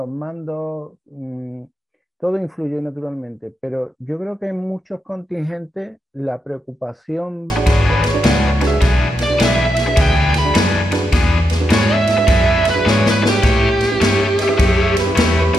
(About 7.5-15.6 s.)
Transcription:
Already playing: A1
7.51 F#5
7.56 D4 F#4 G#4 D5, muted overdriven electric guitar stroke
7.66 G#1 E3 B3 D4 G#4 C#5, kick, snare, ride
7.85 E3 B3 D4 G#4
7.89 B4
8.04 G#4 B4, muted overdriven electric guitar stroke, snare, ride
8.09 C#5
8.14 D4 F#4 G#4 D5
8.24 C#2 E3 B3 D4 G#4 F5, snare, ride
8.28 F#5
8.47 C#5
8.61 D4 F#4 G#4 B4, muted overdriven electric guitar stroke, snare, ride
8.66 G#4 E5
8.81 B1 E3 B3 D4 G#4, kick, snare, ride
9.19 G#4 B4, snare, ride
9.23 D5
9.29 D4 F#4 G#4 B4
9.39 B1 E3 B3 D4 G#4, snare, ride
9.43 E5
9.76 G#4 B4, snare, ride
9.86 D4 F#4 G#4 B4, muted overdriven electric guitar stroke
9.96 D2 E3 B3 D4 G#4, kick, snare, ride
10.01 G5
10.15 E3 B3 D4 G#4
10.34 G#4 B4, muted overdriven electric guitar stroke, snare, ride
10.38 B5
10.45 D4 F#4 G#4 D5
10.55 F#2 E3 B3 D4 G#4, snare, ride
10.92 D4 F#4 G#4 B4, muted overdriven electric guitar stroke, snare, ride
11.12 E2 E3 B3 D4 G#4, kick, snare, ride
11.50 G#4 B4, snare, ride
11.60 D4 F#4 G#4 B4
11.70 G#2 E3 B3 D4 G#4, snare, ride
11.74 C#5
11.93 E5
12.07 G#4 B4, snare, ride
12.17 D4 F#4 G#4 B4, muted overdriven electric guitar stroke
12.27 F#2 E3 B3 D4 G#4, kick, snare, ride
12.46 E3 B3 D4 G#4
12.65 G#4 B4, muted overdriven electric guitar stroke, snare, ride
12.70 B4
12.75 D4 F#4 G#4 B4
12.85 G#2 E3 B3 D4 G#4, snare
12.89 C#5
13.06 B4, snare
13.22 D4 F#4 G#4 C#5, muted overdriven electric guitar stroke, snare
13.29 G4
13.43 A2 A3 E4 G4 C#5, kick, snare, ride
13.80 G4 B4, snare, ride
13.91 C#4 E4 G4 B4
14.01 G2 A3 E4 G4 C#5, snare, ride
14.38 G4 B4 D#5, snare, ride
14.42 E5
14.48 C#4 E4 G4 B4, muted overdriven electric guitar stroke
14.58 F#2 A3 E4 G4 C#5, kick, snare, ride
14.62 E5
14.77 A3 E4 G4 C#5
14.81 E5
14.95 G4 B4, muted overdriven electric guitar stroke, snare, ride
14.99 G4 B4
15.06 C#4 E4 G4 B4
15.16 E2 A3 E4 G4 B4 C#5, snare, ride
15.38 G4 B4
15.54 C#4 E4 G4 B4, muted overdriven electric guitar stroke, muted fingered electric bass stroke, ride

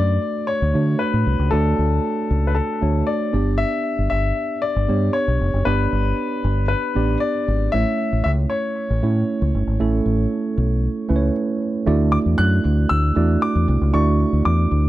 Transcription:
Already playing: F#2 A3 D4 F#4 D5
0.47 C#5
0.62 D2
0.74 D3 A3 D4 F#4 C#5
0.99 B4
1.14 A2
1.27 C2
1.39 C#2
1.51 D2 A3 D4 F#4 A4 D5
1.79 D2
2.31 C#2
2.47 B4
2.55 A4
2.81 D2 A3 D4 F#4 C#5
3.07 D5
3.33 G1 B3 D4 G4 D5
3.58 E5
3.98 G1
4.10 G1 E5
4.62 D5
4.76 G1
4.88 G2 B3 D4 G4 C#5
5.13 C#5
5.28 B1
5.41 F1
5.54 F#1
5.65 G1 B3 D4 G4 B4 D5
5.92 G1
6.44 G1
6.68 B4
6.95 A1 B3 D4 G4 D5
7.20 D5
7.48 G#1
7.72 A1 A3 C#4 E4 C#5 E5
8.13 A1
8.24 C#2 E5
8.50 C#5
8.90 A1
9.03 A2 A3 C#4 E4 C#5
9.42 C#2
9.54 G1
9.67 G#1
9.80 A1 A3 C#4 E4 A4
10.06 A1
10.58 B1
11.09 C#2 A3 C#4 E4 B4
11.16 C#5
11.86 D2 A3 D4 E4 F#4 D5
12.12 D6
12.26 E2
12.38 F#2 F#6
12.65 D2
12.89 D2 E6
13.16 E2 A3 D4 E4 F#4 D5
13.42 D6
13.55 E2
13.68 C2
13.81 C#2
13.93 D2 A3 D4 E4 F#4 D5 C#6
14.33 D2
14.45 E2 D6
14.72 D2

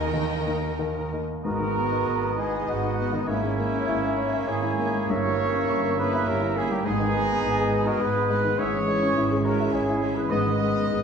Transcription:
Already playing: D#2 D#3 A#3 D#4 A#4 D#5 G#5
0.11 D#2 D#3 G5
0.46 A#3 D#4
0.79 D#2 D#3
1.12 A#3 D#4
1.44 G#1 G#2 B3 D#4 F#4 A#4 D#5 A#5
1.60 D#3
1.76 G#3 B3 D#5
1.91 D#4
2.07 G#1 G#2 B3
2.21 B4
2.37 G#3 B3 E4 G#4 D#5 G#5
2.53 B4
2.68 G#1 G#2 D#4 F#4 D#5 F#5
2.83 D#4
2.98 G#3 B3 D#5
3.13 D#3 B3 D#4 D#5
3.26 G#1 G#2 A#3 C#4 E4 C#5 E5
3.43 G#3
3.58 A#3 C#4 E5
3.73 C#4
3.87 G#1 G#2 E4
4.03 A#4
4.18 A#3 C#4 C#5 E5
4.33 E5
4.47 G#1 G#2 E4 G#4 C#5 G#5
4.63 E4
4.79 A#3 C#4 E5
4.95 G#3
5.08 G1 G2 E4 A#4 C#5 E5 C#6
5.26 G3
5.39 A#3 C#4 E5
5.55 C#4
5.68 G1 G2 E4
5.83 A#4
5.98 A#3 C#4 G#4 B4 C#5 E5 B5
6.13 E5
6.28 G1 G2 G4 A#4 C#5 A#5
6.41 E4
6.56 A#3 C#4 E4 G#4 E5 G#5
6.71 G3 D#4 G4 G5
6.84 G#1 G#2 G#3 B3 D#4 G#4 D#5 G#5
7.00 D#3
7.14 G#3 B3 D#5
7.28 B3
7.42 G#1 G#2 D#4
7.59 G#4
7.72 G#3 B3 B4 D#5
7.85 F#4 A#4 D#5 A#5
7.99 G#1 G#2 G#4 B4 B5
8.15 D#4
8.29 G#3 B3 D#5
8.45 D#3
8.57 G#1 G#2 C#4 E4 G#4 C#5 E5 C#6
8.74 E3
8.87 G#3 C#4 E5
9.02 C#4
9.16 G#1 G#2 E4
9.31 G#4
9.44 G#3 C#4 F#4 A#4 C#5 E5 A#5
9.60 E5
9.72 G#1 G#2 E4 G#4 C#5 G#5
9.89 E4
10.01 G#3 C#4 E5
10.15 E3 G#4 B4 B5
10.29 G#1 G#2 G#3 B3 D#4 B4 D#5 D#6
10.46 D#3
10.59 G#3 B3 D#5
10.75 B3
10.90 G#1 G#2 B3 D#4

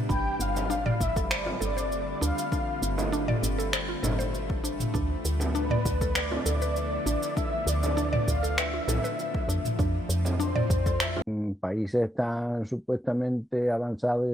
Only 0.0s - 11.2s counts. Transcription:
Already playing: G3 B4
0.09 G1 D3 A3 C4 D4 F4 G5 B5, kick, shaker
0.39 G1 F5, shaker
0.56 frame drum, shaker
0.70 D4, shaker
0.86 D5, mid tom
1.01 G1 E5, kick, shaker
1.16 A4, kick, shaker
1.31 C5 D5, finger snap, shaker
1.46 F4, frame drum
1.60 G1 A4 D5, shaker
1.77 C5, shaker
1.92 shaker
2.21 D2 D4 F5, shaker
2.38 shaker
2.52 D4, kick, shaker
2.82 G1, shaker
2.98 frame drum, shaker
3.12 D4, shaker
3.28 D5, mid tom
3.43 G1, shaker
3.58 A4, shaker
3.73 C5, finger snap, shaker
3.89 F4
4.03 G1 A4, mid tom, frame drum, shaker
4.19 C5, shaker
4.35 shaker
4.50 kick
4.64 D4, shaker
4.80 mid tom, shaker
4.94 D2 D3 F3 B3 D4 E4, kick, shaker
5.25 D2, shaker
5.40 frame drum, shaker
5.55 D4 B4, shaker
5.70 D5, mid tom
5.85 D2, kick, shaker
6.01 A4, kick, shaker
6.15 B4 D5, finger snap, shaker
6.31 F4, frame drum
6.46 D2 A4, shaker
6.62 B4, shaker
6.76 shaker
7.06 A1 D4, shaker
7.23 shaker
7.37 D4 E5, kick, shaker
7.66 D2 D5, shaker
7.83 frame drum, shaker
7.97 D4, shaker
8.13 D5, mid tom
8.28 D2 F5, kick, shaker
8.43 A4, shaker
8.58 B4 E5, finger snap, shaker
8.74 F4
8.88 B1 A4, mid tom, frame drum, shaker
9.04 B4, shaker
9.19 shaker
9.35 kick
9.48 F2 D4, shaker
9.65 mid tom, shaker
9.79 F2 C3 A3 C4 D4 F4, kick, shaker
10.09 F2, shaker
10.25 frame drum, shaker
10.40 D4 C5, shaker
10.55 D5, mid tom
10.70 F2, kick, shaker
10.86 A4, kick, shaker
11.00 C5 E5, finger snap, shaker
11.16 F4, frame drum

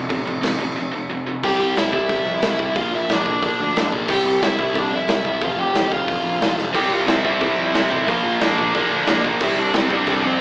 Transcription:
0.10 A1 F2 C3, kick, crash
0.27 A1 F2 C3, crash
0.43 A1 F2 C3, snare, crash
0.60 A1 F2 C3, crash
0.78 F2 C3
0.94 F2 C3
1.10 F2 C3
1.28 F2 C3
1.43 C2 C3 G3 C4 G4 G5, kick, crash
1.60 C2
1.76 C2 C3 G3 C4 E4 E5, snare, open hi-hat
1.93 C2 C3 G3 C4 E4 E5, kick
2.09 C2 C3 G3 C4, kick, open hi-hat
2.26 F2
2.42 C2 C3 G3 C4, snare, open hi-hat
2.59 C2 C3 G3 C4, kick
2.75 A#1 A#2 F3 A#3 F4 F5, kick, open hi-hat
2.92 A#1 E4 E5
3.09 A#1 A#2 F3 A#3 D5, snare, open hi-hat
3.13 D4
3.26 A#1 A#2 F3 A#3, kick
3.42 A#1 A#2 F3 A#3 D4 D5, kick, open hi-hat
3.60 D2
3.76 A#1 A#2 F3 A#3, snare, open hi-hat
3.92 A#1 A#2 F3 A#3, kick
4.08 C2 C3 G3 C4 G4 G5, kick, crash
4.25 C2
4.42 C2 C3 G3 C4 E4 E5, snare, open hi-hat
4.58 C2 C3 G3 C4 E4 E5, kick
4.75 C2 C3 G3 C4 D4 D5, kick, open hi-hat
4.91 F2
4.95 E4 E5
5.07 C2 C3 G3 C4, snare, open hi-hat
5.25 C2 C3 G3 C4 E5, kick
5.29 E4
5.41 F1 F2 C3 F3 F4 F5, kick, open hi-hat
5.57 F1 G4 G5
5.74 F1 F2 C3 F3, snare, open hi-hat
5.91 F1 F2 C3 F3 F4 F5, kick
6.08 F1 F2 C3 F3, kick, open hi-hat
6.24 A#1
6.41 F1 F2 C3 F3, snare, open hi-hat
6.57 F1 F2 C3 F3, snare
6.74 C2 C3 G3 C4 G4 G5, kick, open hi-hat, crash
6.90 C2 F4 F5
7.06 C2 C3 G3 C4 E4 E5, snare, open hi-hat
7.24 C2 C3 G3 C4 E4 E5, kick
7.41 C2 C3 G3 C4, kick, open hi-hat
7.56 F2
7.73 C2 C3 G3 C4, snare, open hi-hat
7.91 A1 C3 G3 C4, kick
8.07 A#1 A#2 F3 A#3 F4 F5, kick, open hi-hat
8.25 A#1
8.40 A#1 A#2 F3 A#3 D4 D5, snare, open hi-hat
8.58 A#1 A#2 F3 A#3, kick
8.74 A#1 A#2 F3 A#3 D4 D5, kick, open hi-hat
8.91 D2
9.07 A#1 A#2 F3 A#3, snare, open hi-hat
9.24 A#1 A#2 F3 A#3, kick
9.40 C2 C3 G3 C4 E4 E5, kick, crash
9.57 C2 D4 D5
9.73 C2 C3 G3 C4 C5, snare, open hi-hat
9.90 C2 C3 G3 C4 D4 D5, kick
10.07 C2 C3 G3 C4, kick, open hi-hat
10.23 F2 C4 C5

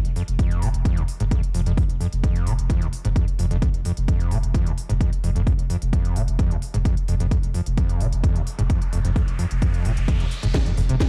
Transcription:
0.05 F1, closed hi-hat
0.16 F2, open hi-hat
0.28 F1, closed hi-hat
0.39 F2, kick, closed hi-hat
0.51 closed hi-hat
0.62 F1 A#2, open hi-hat
0.74 F1, closed hi-hat
0.85 F2, kick, closed hi-hat
0.97 F1 D#2, closed hi-hat
1.08 open hi-hat
1.20 F1 G#2, closed hi-hat
1.31 F2, kick, closed hi-hat
1.43 closed hi-hat
1.54 F1 F2, open hi-hat
1.66 F1 F2, closed hi-hat
1.77 F2, kick, open hi-hat
1.89 F1, closed hi-hat
2.00 F2, open hi-hat
2.12 F1, closed hi-hat
2.24 F2, kick, closed hi-hat
2.36 closed hi-hat
2.47 F1 A#2, open hi-hat
2.59 F1, closed hi-hat
2.70 F2, kick, closed hi-hat
2.82 F1 D#2, closed hi-hat
2.93 open hi-hat
3.05 F1 G#2, closed hi-hat
3.16 F2, kick, closed hi-hat
3.28 closed hi-hat
3.39 F1 F2, open hi-hat
3.51 F1 F2, closed hi-hat
3.62 F2, kick, closed hi-hat
3.74 F1, closed hi-hat
3.85 F2, open hi-hat
3.97 F1, closed hi-hat
4.08 F2, kick, closed hi-hat
4.20 closed hi-hat
4.31 F1 A#2, open hi-hat
4.43 F1, closed hi-hat
4.54 F2, kick, closed hi-hat
4.66 F1 D#2, closed hi-hat
4.78 open hi-hat
4.89 F1 G#2, closed hi-hat
5.01 F2, kick, closed hi-hat
5.13 closed hi-hat
5.24 F1 F2, open hi-hat
5.35 F1 F2, closed hi-hat
5.47 F2, kick, open hi-hat
5.59 F1, closed hi-hat
5.70 F2, open hi-hat
5.82 F1, closed hi-hat
5.93 F2, kick, closed hi-hat
6.05 closed hi-hat
6.16 F1 A#2, open hi-hat
6.28 F1, closed hi-hat
6.39 F2, kick, closed hi-hat
6.51 F1 D#2, closed hi-hat
6.62 open hi-hat
6.74 F1 G#2, closed hi-hat
6.85 F2, kick, closed hi-hat, riser
6.97 closed hi-hat
7.08 F1 F2, open hi-hat
7.20 F1 F2, closed hi-hat
7.31 F2, kick, closed hi-hat
7.43 F1, closed hi-hat
7.54 F2, open hi-hat
7.66 F1, closed hi-hat
7.77 F2, kick, closed hi-hat
7.89 closed hi-hat
8.00 F1 A#2, open hi-hat
8.12 F1, closed hi-hat
8.23 F2, kick, closed hi-hat
8.35 F1 D#2, closed hi-hat
8.47 open hi-hat
8.59 F1 G#2, closed hi-hat
8.70 F2, kick, closed hi-hat
8.82 closed hi-hat
8.93 F1 F2, open hi-hat
9.05 F1 F2, closed hi-hat
9.16 F2, kick, open hi-hat
9.28 F1, closed hi-hat
9.39 F2, open hi-hat
9.51 F1, closed hi-hat
9.62 F2, kick, closed hi-hat
9.74 closed hi-hat
9.85 F1 A#2, open hi-hat
9.97 F1, closed hi-hat
10.08 F2, kick, closed hi-hat
10.20 F1 D#2, closed hi-hat
10.31 open hi-hat
10.43 F1 G#2, closed hi-hat
10.54 F2, kick, snare, closed hi-hat, crash, impact
10.66 F2, closed hi-hat
10.77 F1 F2, open hi-hat
10.89 F1 C3, closed hi-hat
11.00 F1, kick, snare, closed hi-hat

